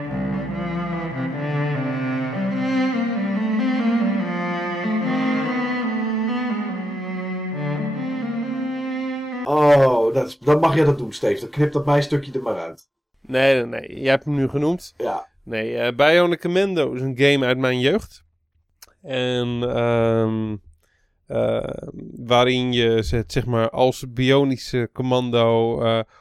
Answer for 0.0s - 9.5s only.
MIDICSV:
0, 0, Header, 1, 2, 480
1, 0, Start_track
1, 0, Tempo, 825309
1, 44, Time_signature, 3, 2, 24, 8
1, 3400, Tempo, 853485
1, 4840, Tempo, 894188
1, 5401, End_track
2, 0, Start_track
2, 0, Title_t, "Cello"
2, 0, Program_c, 0, 42
2, 55, Note_on_c, 0, 36, 81
2, 178, Note_off_c, 0, 36, 0
2, 193, Note_on_c, 0, 55, 72
2, 297, Note_on_c, 0, 53, 82
2, 306, Note_off_c, 0, 55, 0
2, 526, Note_off_c, 0, 53, 0
2, 539, Note_on_c, 0, 52, 91
2, 651, Note_off_c, 0, 52, 0
2, 668, Note_on_c, 0, 48, 77
2, 773, Note_off_c, 0, 48, 0
2, 789, Note_on_c, 0, 50, 92
2, 1011, Note_off_c, 0, 50, 0
2, 1018, Note_on_c, 0, 48, 97
2, 1363, Note_on_c, 0, 55, 81
2, 1364, Note_off_c, 0, 48, 0
2, 1474, Note_on_c, 0, 60, 104
2, 1477, Note_off_c, 0, 55, 0
2, 1705, Note_off_c, 0, 60, 0
2, 1709, Note_on_c, 0, 58, 79
2, 1828, Note_off_c, 0, 58, 0
2, 1835, Note_on_c, 0, 55, 84
2, 1951, Note_off_c, 0, 55, 0
2, 1954, Note_on_c, 0, 57, 89
2, 2071, Note_off_c, 0, 57, 0
2, 2087, Note_on_c, 0, 60, 88
2, 2198, Note_off_c, 0, 60, 0
2, 2204, Note_on_c, 0, 58, 89
2, 2317, Note_off_c, 0, 58, 0
2, 2330, Note_on_c, 0, 55, 82
2, 2441, Note_off_c, 0, 55, 0
2, 2445, Note_on_c, 0, 53, 92
2, 2802, Note_off_c, 0, 53, 0
2, 2812, Note_on_c, 0, 57, 82
2, 2926, Note_off_c, 0, 57, 0
2, 2926, Note_on_c, 0, 51, 75
2, 2931, Note_on_c, 0, 60, 83
2, 3148, Note_off_c, 0, 51, 0
2, 3162, Note_off_c, 0, 60, 0
2, 3167, Note_on_c, 0, 59, 81
2, 3397, Note_on_c, 0, 57, 81
2, 3404, Note_off_c, 0, 59, 0
2, 3636, Note_off_c, 0, 57, 0
2, 3643, Note_on_c, 0, 59, 85
2, 3761, Note_off_c, 0, 59, 0
2, 3766, Note_on_c, 0, 56, 70
2, 3871, Note_on_c, 0, 54, 78
2, 3884, Note_off_c, 0, 56, 0
2, 4356, Note_off_c, 0, 54, 0
2, 4360, Note_on_c, 0, 50, 80
2, 4475, Note_off_c, 0, 50, 0
2, 4487, Note_on_c, 0, 57, 65
2, 4596, Note_on_c, 0, 60, 62
2, 4602, Note_off_c, 0, 57, 0
2, 4715, Note_off_c, 0, 60, 0
2, 4734, Note_on_c, 0, 58, 59
2, 4846, Note_on_c, 0, 60, 69
2, 4848, Note_off_c, 0, 58, 0
2, 5321, Note_off_c, 0, 60, 0
2, 5329, Note_on_c, 0, 59, 62
2, 5401, Note_off_c, 0, 59, 0
2, 5401, End_track
0, 0, End_of_file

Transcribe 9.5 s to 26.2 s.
Oh, dat is, dan mag jij dat doen, Steve. Dan knipt dat mijn stukje er maar uit. Nee, nee, nee. Jij hebt hem nu genoemd. Ja, Nee, eh Bionic Commando is een game uit mijn jeugd. En ehm, eh, waarin je het zeg maar als bionische commando eh,